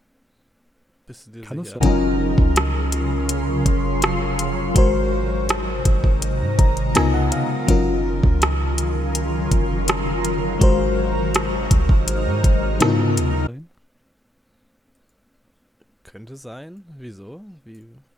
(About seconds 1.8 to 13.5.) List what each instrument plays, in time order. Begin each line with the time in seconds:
Already playing: ambient pad C#3 A#4
1.82 808-style bass F#1, fm electric piano F#3 C#4 F4 A#4, ambient pad F#3 F4, kick, closed hi-hat
2.38 808-style bass C#2, kick
2.56 cross-stick, closed hi-hat
2.92 closed hi-hat
3.29 closed hi-hat
3.66 808-style bass F#1, kick, closed hi-hat
4.02 cross-stick, closed hi-hat
4.39 closed hi-hat
4.74 808-style bass G#1, ambient pad C3 G#3 D#4, fm electric piano G#3 F#4 A#4 C5, kick, closed hi-hat
5.49 cross-stick, closed hi-hat
5.85 808-style bass G#1, kick, closed hi-hat
6.04 808-style bass G#1, kick
6.22 closed hi-hat
6.41 808-style bass G#2
6.59 808-style bass G#1, fm electric piano A#5, kick, closed hi-hat
6.77 closed hi-hat
6.95 808-style bass C#2, ambient pad C#3 D#3, fm electric piano C#3 B3 D#4 F4 A#4 G#5, cross-stick, closed hi-hat
7.14 fm electric piano F#5
7.32 fm electric piano F5, closed hi-hat
7.67 808-style bass F#1, fm electric piano F#3 C#4 F4 A#4, ambient pad F#3 F4 A#4, kick, closed hi-hat
8.23 808-style bass C#2, kick
8.42 cross-stick, closed hi-hat
8.78 closed hi-hat
9.15 closed hi-hat
9.51 808-style bass F#1, kick, closed hi-hat
9.88 cross-stick, closed hi-hat
10.25 closed hi-hat
10.60 808-style bass G#1, ambient pad C3 G#3 D#4, fm electric piano G#3 F#4 A#4 C5, kick, closed hi-hat
11.35 cross-stick, closed hi-hat
11.71 808-style bass C2, kick, closed hi-hat
11.89 808-style bass G#1, kick
12.08 closed hi-hat
12.26 808-style bass G#2
12.44 808-style bass G#1, kick, closed hi-hat
12.80 808-style bass G#2, fm electric piano C#3 B3 D#4 E4 A#4, ambient pad C#3 D#3, cross-stick, closed hi-hat
12.88 fm electric piano F4
13.17 808-style bass D#2, closed hi-hat